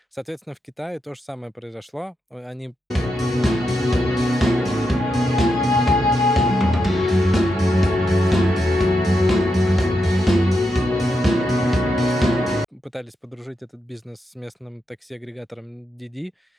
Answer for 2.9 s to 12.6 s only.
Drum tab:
CC |----------------|----------------|x---------------|----------------|
HH |x-o-x-o-x-o-x-o-|x-o-x-o-x-o-----|--o-x-o-x-o-x-o-|x-o-x-o-x-o-x-o-|
SD |----o-------o-o-|----o-------o---|----o-------o---|----o-------o---|
T1 |----------------|-------------o--|----------------|----------------|
T2 |----------------|--------------o-|----------------|----------------|
FT |----------------|---------------o|----------------|----------------|
BD |o---o---o---o---|o---o---o---o---|o---o---o---o---|o---o---o---o---|

CC |----------------|
HH |x-o-x-o-x-o-x-o-|
SD |----o-------o-o-|
T1 |----------------|
T2 |----------------|
FT |----------------|
BD |o---o---o---o---|